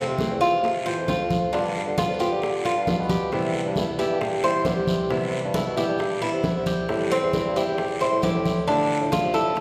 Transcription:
Already playing: C3 A3 C4 F4
0.07 C3
0.19 E3 A3 C4 F4, high bongo, high conga, short guiro
0.30 E2
0.41 E3 A3 C4 F4, high bongo, short guiro
0.52 C3
0.63 muted nylon-string guitar stroke, high bongo, high conga, long guiro
0.86 E3 A3 C4 F4 C5, high bongo, high conga
0.97 F2
1.08 A3 C4 F4, high bongo, low bongo, high conga, short guiro
1.19 F2
1.30 high conga, short guiro
1.52 G2 G3 B3 D4 F4, high bongo, high conga, long guiro
1.76 high bongo, high conga
1.87 D3
1.97 G3 B3 F4, high bongo, high conga, short guiro
2.09 F2
2.19 B3 F4 G4, high bongo, high conga, short guiro
2.31 D3
2.42 muted nylon-string guitar stroke, high bongo, high conga, long guiro
2.65 B3 F4, high bongo, high conga
2.76 G2
2.87 G3 B3 F4, high bongo, low bongo, high conga, short guiro
2.99 B2
3.09 G4, high conga, short guiro
3.32 C3 E3 G3 B3 E4, high bongo, high conga, long guiro
3.54 high bongo, high conga
3.65 G2
3.76 E3 G3 B3 E4, high bongo, high conga, short guiro
3.99 E3 G3 B3 E4 G4, high bongo, short guiro
4.10 G2
4.21 muted nylon-string guitar stroke, high bongo, high conga, long guiro
4.43 E3 G3 B3 E4 C5, high bongo, high conga
4.54 C3
4.65 E3 G3 B3 E4 G4, high bongo, low bongo, high conga, short guiro
4.76 C3
4.87 high conga, short guiro
5.09 C3 E3 G3 B3 E4, high bongo, high conga, long guiro
5.32 high bongo, high conga
5.44 G2
5.54 E3 G3 B3 E4, high bongo, high conga, short guiro
5.66 B2
5.76 E3 G3 B3 E4 G4, high bongo, high conga, short guiro
5.88 G2
5.99 muted nylon-string guitar stroke, high bongo, high conga, long guiro
6.21 E3 G3 B3 E4, high bongo, high conga
6.33 C3
6.44 E3 G3 B3 E4, high bongo, low bongo, high conga, short guiro
6.55 C3
6.66 G4, high conga, short guiro
6.89 A2 E3 G3 C4 E4, high bongo, high conga, long guiro
7.11 C4, high bongo, high conga
7.22 E2
7.33 E3 G3 C4 E4, high bongo, high conga, short guiro
7.45 G2
7.56 G3 C4 E4 G4, high bongo, short guiro
7.67 E2
7.78 muted nylon-string guitar stroke, high bongo, high conga, long guiro
8.01 G3 C4 E4 C5, high bongo, high conga
8.11 A2
8.22 E3 G3 C4 E4 G4, high bongo, low bongo, high conga, short guiro
8.34 A2
8.46 high conga, short guiro
8.67 D3 F3 A3 D4 E4, high bongo, high conga, long guiro
8.91 high bongo, high conga
9.01 A2
9.11 F3 A3 D4 E4 F4, high bongo, high conga, short guiro
9.23 C3
9.34 F3 A3 D4 E4 A4, high bongo, high conga, short guiro
9.45 A2
9.56 muted nylon-string guitar stroke, high bongo, high conga, long guiro

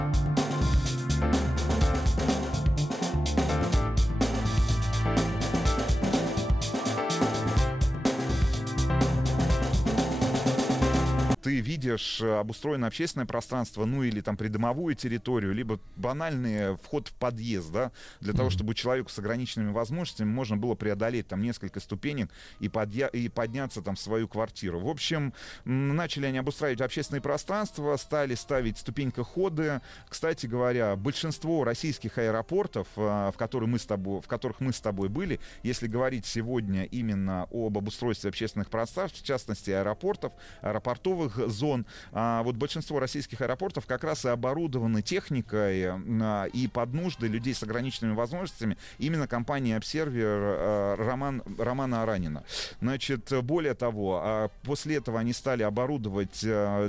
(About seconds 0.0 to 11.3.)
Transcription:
Already playing: D3 A3 C4 F4
0.14 kick, closed hi-hat
0.26 high conga
0.37 snare, closed hi-hat
0.50 D3, snare
0.61 C2, open hi-hat, low conga
0.74 kick
0.84 C3, closed hi-hat, high conga
0.98 closed hi-hat
1.09 D2 D3, closed hi-hat
1.22 D2 A3 C4 D4 F4 A4
1.33 G3, snare, closed hi-hat
1.46 C3
1.56 snare, closed hi-hat, high conga
1.69 A3, snare, low conga
1.81 C4 D4 F4 A4, kick, closed hi-hat
1.94 snare
2.06 kick, closed hi-hat
2.17 C4, snare, high conga
2.28 G3, snare, closed hi-hat
2.42 snare
2.53 C2 D3, closed hi-hat, low conga
2.66 kick
2.76 D3, closed hi-hat, high conga
2.90 snare
3.01 F3, snare, closed hi-hat
3.14 D2
3.25 D3, closed hi-hat
3.37 F3, snare
3.49 D3 C4 D4 F4 A4, closed hi-hat, high conga
3.61 F3, snare, low conga
3.72 A1 A2 D4 E4 G4 A4 D5, kick, closed hi-hat
3.97 kick, closed hi-hat
4.10 high conga
4.21 snare, closed hi-hat
4.33 A2, snare
4.45 G1, open hi-hat, low conga
4.58 kick
4.69 A1 G2, closed hi-hat, high conga
4.82 closed hi-hat
4.93 A2, closed hi-hat
5.05 E3 D4 E4 G4 A4
5.17 E3, snare, closed hi-hat
5.30 G2
5.40 snare, closed hi-hat, high conga
5.54 E3, snare, low conga
5.65 D4 E4 G4 A4, kick, closed hi-hat
5.78 snare
5.88 kick, closed hi-hat
6.02 G3, snare, high conga
6.13 E3, snare, closed hi-hat
6.26 snare
6.37 G1 A2, closed hi-hat, low conga
6.50 kick
6.61 A2, closed hi-hat, high conga
6.74 snare
6.85 A2, snare, closed hi-hat
6.98 D4 E4 G4 A4
7.09 E3, closed hi-hat
7.21 A2, snare
7.33 A2, closed hi-hat, high conga
7.46 A2, snare, low conga
7.57 C3 C4 E4 G4 C5, kick, closed hi-hat
7.81 kick, closed hi-hat
7.94 high conga
8.05 snare, closed hi-hat
8.18 C3, snare
8.29 C2, open hi-hat, low conga
8.42 kick
8.53 A2, closed hi-hat, high conga
8.67 closed hi-hat
8.77 C2 C3, closed hi-hat
8.90 C2 E3 C4 E4 G4 C5
9.01 E3, snare, closed hi-hat
9.14 A2
9.25 snare, closed hi-hat, high conga
9.38 E3, snare, low conga
9.49 C4 E4 G4 A4 C5, kick, closed hi-hat
9.62 snare
9.73 kick, closed hi-hat, low conga
9.85 A3, snare, high conga
9.97 E3, snare, closed hi-hat
10.11 snare
10.21 A1 C3, snare, closed hi-hat, low conga
10.34 snare, closed hi-hat
10.45 C3, snare, closed hi-hat, high conga
10.58 snare, closed hi-hat
10.69 C3, snare, closed hi-hat
10.81 C2 C4 E4 G4 C5, snare, closed hi-hat
10.93 E3, snare, closed hi-hat
11.06 C3, closed hi-hat
11.17 C3, snare, high conga
11.29 C3, snare, low conga

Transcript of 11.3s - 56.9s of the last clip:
ты видишь э, обустроенное общественное пространство, ну, или там придомовую территорию, либо банальный вход в подъезд, да, для того, чтобы человеку с ограниченными возможностями можно было преодолеть там несколько ступенек и, подъя- и подняться там в свою квартиру. В общем, начали они обустраивать общественные пространства, стали ставить ступенькоходы. Кстати говоря, большинство российских аэропортов, а, в, которые мы с тобой, в которых мы с тобой были, если говорить сегодня именно об обустройстве общественных пространств, в частности аэропортов, аэропортовых зон, а, вот большинство российских аэропортов как раз и оборудованы техникой а, и под нужды людей с ограниченными возможностями именно компания Observer Роман, Романа Аранина. Значит, более того, а, после этого они стали оборудовать а,